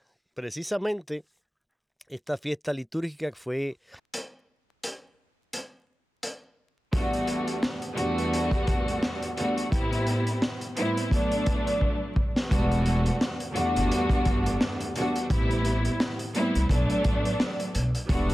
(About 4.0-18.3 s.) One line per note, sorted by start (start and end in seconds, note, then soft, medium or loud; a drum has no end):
4.14 closed hi-hat medium
4.83 closed hi-hat medium
5.53 closed hi-hat medium
6.23 closed hi-hat medium
6.92 7.74 E2 medium
6.92 7.74 G3 medium
6.92 7.74 A3 medium
6.92 7.75 B3 medium
6.92 7.75 D4 medium
6.92 7.75 F#4 loud
6.92 kick loud
6.92 closed hi-hat medium
7.13 closed hi-hat soft
7.27 closed hi-hat medium
7.48 closed hi-hat soft
7.63 snare loud
7.82 closed hi-hat medium
7.95 9.26 E2 loud
7.95 9.26 G3 medium
7.95 9.26 A3 medium
7.95 9.26 B3 medium
7.95 9.27 D4 medium
7.95 9.27 F#4 loud
7.95 closed hi-hat medium
8.18 closed hi-hat soft
8.33 closed hi-hat medium
8.51 kick medium
8.51 closed hi-hat soft
8.67 kick medium
8.67 closed hi-hat medium
8.88 closed hi-hat medium
9.03 snare loud
9.22 closed hi-hat medium
9.37 9.69 E2 medium
9.37 9.69 G3 medium
9.37 9.70 A3 medium
9.37 9.70 B3 medium
9.37 9.70 D4 medium
9.37 9.70 F#4 medium
9.37 closed hi-hat medium
9.58 closed hi-hat medium
9.70 10.52 A2 loud
9.70 10.53 G3 medium
9.70 10.53 B3 medium
9.70 10.53 C4 medium
9.70 10.54 E4 loud
9.70 kick loud
9.70 closed hi-hat medium
9.92 closed hi-hat soft
10.07 closed hi-hat medium
10.27 closed hi-hat soft
10.42 snare loud
10.61 closed hi-hat medium
10.77 11.11 A2 loud
10.77 11.12 G3 medium
10.77 11.12 B3 medium
10.77 11.12 C4 medium
10.77 11.13 E4 loud
10.77 closed hi-hat medium
10.97 closed hi-hat soft
11.11 12.25 F#3 medium
11.11 12.25 A3 medium
11.11 12.26 B3 medium
11.11 12.26 D4 loud
11.11 kick medium
11.11 closed hi-hat medium
11.32 closed hi-hat soft
11.46 kick loud
11.46 closed hi-hat medium
11.67 closed hi-hat medium
11.81 kick medium
12.16 kick medium
12.36 snare medium
12.50 13.08 E1 loud
12.50 13.32 E2 loud
12.50 13.32 G3 medium
12.50 13.33 A3 medium
12.50 13.33 B3 medium
12.50 13.33 D4 medium
12.50 13.33 F#4 loud
12.50 kick loud
12.50 closed hi-hat medium
12.72 closed hi-hat soft
12.86 closed hi-hat medium
13.06 closed hi-hat soft
13.21 snare loud
13.40 closed hi-hat medium
13.53 14.84 E2 loud
13.53 14.84 G3 medium
13.53 14.84 A3 medium
13.53 14.85 B3 medium
13.53 14.85 D4 medium
13.53 14.85 F#4 loud
13.53 closed hi-hat medium
13.76 13.88 G1 medium
13.76 closed hi-hat medium
13.91 closed hi-hat medium
14.09 muted upright bass stroke soft
14.09 kick medium
14.09 closed hi-hat soft
14.25 14.54 G1 medium
14.25 kick medium
14.25 closed hi-hat medium
14.46 closed hi-hat medium
14.61 snare loud
14.81 closed hi-hat medium
14.95 15.28 E2 medium
14.95 15.27 G3 medium
14.95 15.28 A3 medium
14.95 15.28 B3 medium
14.95 15.28 D4 medium
14.95 15.29 F#4 medium
14.95 closed hi-hat medium
15.16 closed hi-hat medium
15.28 15.87 A1 loud
15.28 16.11 A2 loud
15.28 16.11 G3 medium
15.28 16.11 B3 medium
15.28 16.11 C4 medium
15.28 16.12 E4 loud
15.28 kick loud
15.28 closed hi-hat medium
15.51 closed hi-hat soft
15.65 closed hi-hat medium
15.85 closed hi-hat soft
16.00 snare loud
16.19 closed hi-hat medium
16.35 16.70 A2 loud
16.35 16.70 G3 medium
16.35 16.70 B3 medium
16.35 16.70 C4 medium
16.35 16.71 E4 loud
16.35 closed hi-hat medium
16.55 16.67 C2 medium
16.55 closed hi-hat medium
16.69 16.86 B1 loud
16.69 17.83 F#3 medium
16.69 17.83 A3 medium
16.69 17.84 B3 medium
16.69 17.84 D4 loud
16.69 kick medium
16.69 closed hi-hat medium
16.90 closed hi-hat soft
17.04 17.33 A1 medium
17.04 kick loud
17.04 closed hi-hat medium
17.25 closed hi-hat medium
17.40 snare loud
17.60 closed hi-hat medium
17.75 17.90 B1 medium
17.75 closed hi-hat medium
17.95 closed hi-hat soft
18.08 18.34 E1 loud
18.08 18.34 E2 loud
18.08 18.34 G3 medium
18.08 18.34 A3 medium
18.08 18.34 B3 medium
18.08 18.34 D4 loud
18.08 18.34 F#4 loud
18.08 kick loud
18.08 closed hi-hat medium
18.30 closed hi-hat soft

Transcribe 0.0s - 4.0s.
precisamente esta fiesta litúrgica fue